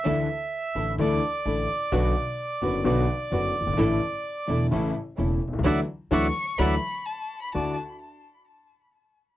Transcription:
X:1
M:4/4
L:1/16
Q:1/4=128
K:D
V:1 name="Violin"
z16 | z16 | z16 | z4 c'4 b4 a3 b |
a2 z12 z2 |]
V:2 name="Bandoneon"
e8 d8- | d8 d8- | d8 z8 | [def]2 z2 [def]2 z2 [def]2 z6 |
d2 z12 z2 |]
V:3 name="String section"
[DEA]2 z4 [DEA]2 [DEA]2 z2 [DEA]2 z2 | [DFB]2 z4 [DFB]2 [DFB]2 z2 [DFB]2 z2 | [DEA]2 z4 [DEA]2 [CEA]2 z2 [CEA]2 z2 | [DEF]2 z2 [DEF]2 z2 [DEF]2 z6 |
[DEF]2 z12 z2 |]
V:4 name="Grand piano" clef=bass
[D,,D,E,A,E]2 z4 [A,,,A,,D,E,A,E]2 [D,,D,E,A,E]2 z2 [A,,,A,,D,E,A,E]2 z2 | [B,,,B,,D,F,B,F]2 z4 [F,,,F,,D,F,B,F]2 [B,,,B,,D,F,B,F]2 z2 [F,,,F,,D,F,B,F]2 z/2 F,,,/2 G,,,/2 ^G,,,/2 | [A,,,A,,D,E,A,E]2 z4 [E,,,E,,D,E,A,E]2 [A,,,A,,C,E,A,E]2 z2 [E,,,E,,C,E,A,E]2 z/2 B,,,/2 =C,,/2 ^C,,/2 | [D,E,F,]2 z2 [D,E,F,]2 z2 [D,E,F,]2 z6 |
[D,,DEF]2 z12 z2 |]
V:5 name="Upright bass" clef=bass
D,,3/2 z4 z/2 A,,,3/2 z/2 D,,3/2 z2 z/2 A,,,3/2 z2 z/2 | B,,,3/2 z4 z/2 F,,,3/2 z/2 B,,,3/2 z2 z/2 F,,,3/2 z F,,,/2 G,,,/2 ^G,,,/2 | A,,,3/2 z4 z/2 E,,,3/2 z/2 A,,,3/2 z2 z/2 E,,,3/2 z B,,,/2 =C,,/2 ^C,,/2 | D,,3/2 z2 z/2 D,,3/2 z2 z/2 D,,3/2 z6 z/2 |
D,,2 z12 z2 |]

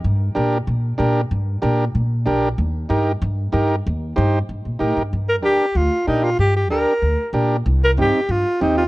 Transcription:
X:1
M:4/4
L:1/8
Q:1/4=189
K:Gm
V:1 name="Alto saxophone"
z8 | z8 | z8 | z8 |
z B G2 F2 E F | G G B4 z2 | z B G2 F2 E F |]
V:2 name="Transistor combo organ"
z2 [DGB] z3 [DGB] z | z2 [DGB] z3 [DGB] z | z2 [EGB] z3 [EGB] z | z2 [EGc] z3 [EGB] z |
z2 [DGB] z3 [DGB] z | z2 [DGB] z3 [DGB] z | z2 [CEG] z3 [CEG] z |]
V:3 name="Upright bass" clef=bass
G,,2 B,,2 B,,2 B,,2 | G,,2 B,,2 B,,2 B,,,2 | E,,2 G,,2 G,,2 G,,2 | E,,2 G,,2 G,, B,, A,, G,, |
G,,2 D,, z D,, z B,,2 | G,,2 D,, z D,, z B,,2 | C,,2 G,, z G,, z E,,2 |]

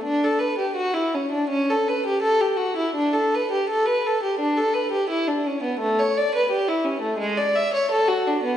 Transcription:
X:1
M:4/4
L:1/16
Q:1/4=84
K:D
V:1 name="Violin"
D A B G F E C D C A B G A G F E | D A B G A B A G D A B G E D C B, | A, c d B G E C A, ^G, d e c A F D B, |]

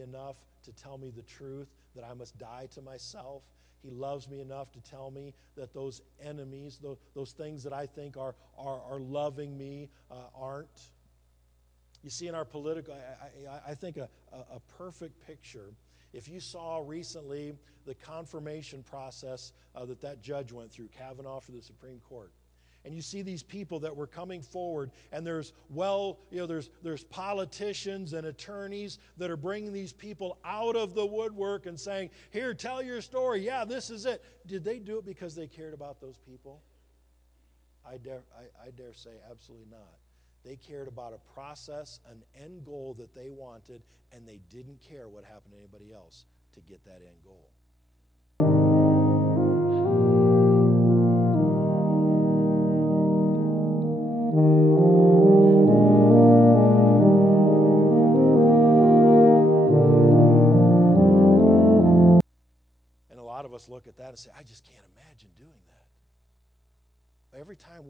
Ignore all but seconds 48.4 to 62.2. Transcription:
X:1
M:6/8
L:1/16
Q:3/8=44
K:Eb
V:1 name="French horn"
E4 F2 G4 F2 | E8- E2 z2 | z6 D6 | E6 G2 F2 E2 |
D6 C4 z2 |]
V:2 name="French horn"
C4 z2 B,6 | B,8- B,2 z2 | G6 D6 | G12 |
F4 z2 E6 |]
V:3 name="French horn" clef=bass
E,4 z2 F,6 | G,6 G,2 A,2 B,2 | E,2 F,2 G,2 A,2 B,2 A,2 | G,2 A,2 B, C B,6 |
D,2 E,2 F,2 G,2 =A,2 F,2 |]
V:4 name="French horn" clef=bass
A,,4 z2 B,,6 | E,8- E,2 z2 | E,6 B,,6 | E,12 |
B,,4 z2 F,,6 |]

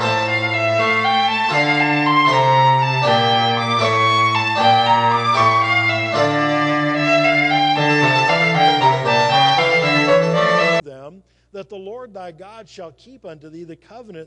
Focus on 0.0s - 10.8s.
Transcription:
X:1
M:6/8
L:1/16
Q:3/8=78
K:F
V:1 name="Violin"
a2 f2 e2 f2 g2 a2 | [K:Dm] f2 a2 c'2 b4 a2 | g4 d'2 ^c'4 a2 | g2 b2 d'2 ^c'2 f2 e2 |
d6 e2 f2 g2 | a4 f2 g2 b2 a2 | g2 f2 e2 ^c2 d2 e2 |]
V:2 name="Harpsichord"
[FAc]12 | [K:Dm] [FA]6 [EAc]6 | [DGd]6 [EA^c]6 | [DGd]6 [EGA]6 |
[DFA]12 | z A F A d A z B E B G B | z A E A E A E A A, A E A |]
V:3 name="Harpsichord" clef=bass
A,,6 A,6 | [K:Dm] D,6 C,6 | B,,6 A,,6 | B,,6 A,,6 |
D,8- D,2 z2 | D,2 C,2 E,2 D,2 C,2 B,,2 | ^C,2 E,2 D,2 E,2 F,2 E,2 |]
V:4 name="Cello" clef=bass
A,,6 A,6 | [K:Dm] D,6 C,6 | B,,6 A,,6 | B,,6 A,,6 |
D,8- D,2 z2 | D,2 C,2 E,2 D,2 C,2 B,,2 | ^C,2 E,2 D,2 E,2 F,2 E,2 |]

